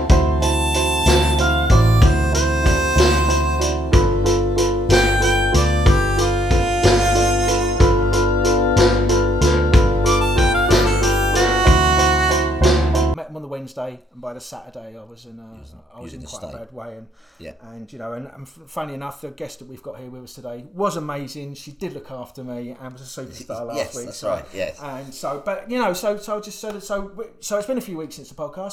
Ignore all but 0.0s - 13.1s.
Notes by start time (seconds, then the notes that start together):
0.09 D2 E3 C4 E4 F#4 A4 C5, kick, closed hi-hat
0.41 E4 F#4 C5 A5, closed hi-hat
0.74 E4 F#4 C5, closed hi-hat
1.06 D2 E4 F#4 C5, snare, closed hi-hat
1.38 E4 F#4 C5 F5, closed hi-hat
1.70 A1 E4 F#4 C5 D5, kick, closed hi-hat
2.01 D2 E4 F#4 C5, kick, closed hi-hat
2.32 E4 F#4 C5, closed hi-hat
2.63 E4 F#4 D5, kick, closed hi-hat
2.95 D2 E4 F#4 C5, closed hi-hat
3.00 snare
3.27 E4 F#4 C5, closed hi-hat
3.59 E4 F#4 D5, closed hi-hat
3.92 G1 B3 D4 F4 A4 B4, kick, closed hi-hat
4.24 F4 A4 B4, closed hi-hat
4.56 F4 A4 B4, closed hi-hat
4.89 G1 F4 A4 B4 G5, snare, closed hi-hat
5.20 F4 A4 B4 G5, closed hi-hat
5.52 D2 F4 A4 B4 D5, closed hi-hat
5.85 G1 F4 A4 B4, kick, closed hi-hat
5.90 G4
6.17 F4 A4 B4, closed hi-hat
6.22 F4
6.50 F4 A4 B4, kick, closed hi-hat
6.83 G1 F4 A4 B4, snare, closed hi-hat
7.15 F4 A4 D5, closed hi-hat
7.47 F4 A4 B4, closed hi-hat
7.78 G1 B3 D4 F4 A4 B4 F5, kick, closed hi-hat
8.12 F4 A4 B4, closed hi-hat
8.44 F4 A4 B4, closed hi-hat
8.76 G1 F4 A4 B4, snare, closed hi-hat
9.09 F4 A4 B4, closed hi-hat
9.41 D2 F4 A4 B4, snare, closed hi-hat
9.72 G1 F4 A4 B4, kick, closed hi-hat
10.03 F4 A4 B4 D6, closed hi-hat
10.21 A5
10.36 F4 A4 B4 G5, kick, closed hi-hat
10.54 F5
10.68 G1 F4 A4 B4 D5, closed hi-hat
10.72 snare
10.85 A4
11.01 F4 G4 A4 B4, closed hi-hat
11.32 F4 A4 B4, closed hi-hat
11.37 F#4, snare
11.65 D2 E3 C4 E4 F#4 A4 C5, kick, closed hi-hat
11.97 E4 F#4 C5, closed hi-hat
12.29 E4 F#4 C5, closed hi-hat
12.61 D2 E4 F#4 C5, closed hi-hat
12.65 snare
12.93 E4 F#4 C5, closed hi-hat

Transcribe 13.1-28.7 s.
met them on the Wednesday, and by the Saturday, I was in, a, I was in quite a bad way. And Yeah. and you know, and, and funny enough, the guest that we've got here with us today was amazing. She did look after me and was a superstar last Yes, week. that's so- right, yes. And so, but you know, so so just so so so it's been a few weeks since the podcast.